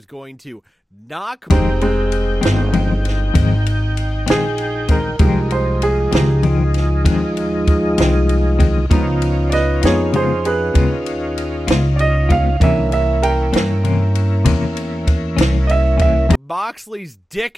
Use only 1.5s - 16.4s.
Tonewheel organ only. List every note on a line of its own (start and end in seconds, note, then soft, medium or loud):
1.50 5.16 D#4 medium
1.50 5.16 G5 medium
5.19 8.86 F3 medium
5.19 8.86 G#3 medium
5.19 8.86 D#4 medium
8.90 12.57 C#4 medium
8.90 12.57 D#4 medium
8.90 12.57 F4 medium
12.60 12.91 D3 medium
12.60 12.90 A#3 medium
12.60 12.90 E4 medium
12.91 16.27 A#3 medium
12.91 16.27 C#4 medium
12.91 16.27 E4 medium
16.31 16.35 D#4 medium
16.31 16.35 F4 medium